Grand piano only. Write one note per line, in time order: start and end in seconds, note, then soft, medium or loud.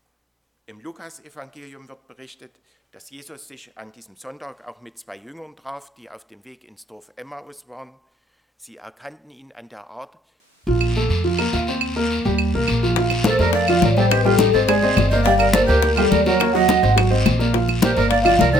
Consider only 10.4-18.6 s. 10.68 10.91 F3 medium
10.68 10.91 F4 medium
10.96 11.19 A3 medium
10.96 11.20 A4 medium
11.24 11.36 F3 medium
11.24 11.36 F4 medium
11.39 11.50 A#3 medium
11.39 11.50 A#4 medium
11.53 11.65 F4 medium
11.53 11.65 F5 medium
11.68 11.91 C4 medium
11.68 11.91 C5 medium
11.96 12.20 A#3 medium
11.96 12.20 A#4 medium
12.25 12.48 G3 medium
12.25 12.49 G4 medium
12.55 12.78 A#3 medium
12.55 12.78 A#4 medium
12.83 12.94 F3 medium
12.83 12.94 F4 medium
12.97 13.20 F3 medium
12.97 13.21 F4 medium
12.97 13.21 F5 medium
13.25 13.37 A3 medium
13.25 13.37 A4 medium
13.25 13.37 A#4 medium
13.40 13.63 A3 medium
13.40 13.64 A4 medium
13.40 13.64 A#4 medium
13.69 13.92 F3 medium
13.69 13.92 F4 medium
13.69 13.92 F5 medium
13.97 14.09 G3 medium
13.97 14.09 G4 medium
13.97 14.09 G5 medium
14.11 14.22 C4 medium
14.11 14.23 C5 medium
14.11 14.23 D#5 medium
14.25 14.48 G3 medium
14.25 14.49 G4 medium
14.25 14.49 G5 medium
14.54 14.66 C4 medium
14.54 14.66 C5 medium
14.54 14.66 D#5 medium
14.68 14.80 G#3 medium
14.68 14.80 G#4 medium
14.68 14.80 G#5 medium
14.83 15.06 C4 medium
14.83 15.06 C5 medium
14.83 15.07 D#5 medium
15.13 15.24 A#3 medium
15.13 15.24 A#4 medium
15.13 15.24 D5 medium
15.26 15.49 G3 medium
15.26 15.50 G4 medium
15.26 15.50 G5 medium
15.55 15.66 A#3 medium
15.55 15.67 A#4 medium
15.55 15.67 D5 medium
15.68 15.92 A#3 medium
15.68 15.92 A#4 medium
15.68 15.92 D5 medium
15.97 16.21 G3 medium
15.97 16.21 G4 medium
15.97 16.21 G5 medium
16.27 16.38 F#3 medium
16.27 16.38 F#4 medium
16.27 16.39 F#5 medium
16.41 16.52 A#3 medium
16.41 16.52 A#4 medium
16.41 16.53 C#5 medium
16.54 16.78 F#3 medium
16.54 16.78 F#4 medium
16.54 16.78 F#5 medium
16.82 16.94 C4 medium
16.82 16.95 C5 medium
16.82 16.95 D#5 medium
16.96 17.08 F#3 medium
16.96 17.09 F#4 medium
16.96 17.09 F#5 medium
17.11 17.34 C4 medium
17.11 17.34 C5 medium
17.11 17.34 D#5 medium
17.39 17.52 A#3 medium
17.39 17.51 A#4 medium
17.39 17.52 D5 medium
17.54 17.77 F3 medium
17.54 17.77 F4 medium
17.54 17.77 F5 medium
17.82 17.94 A#3 medium
17.82 17.95 A#4 medium
17.82 17.94 D5 medium
17.97 18.21 A#3 medium
17.97 18.21 A#4 medium
17.97 18.21 D5 medium
18.25 18.49 F3 medium
18.25 18.49 F4 medium
18.25 18.49 F5 medium
18.53 18.59 D#3 medium
18.53 18.59 D#4 medium
18.53 18.59 D#5 medium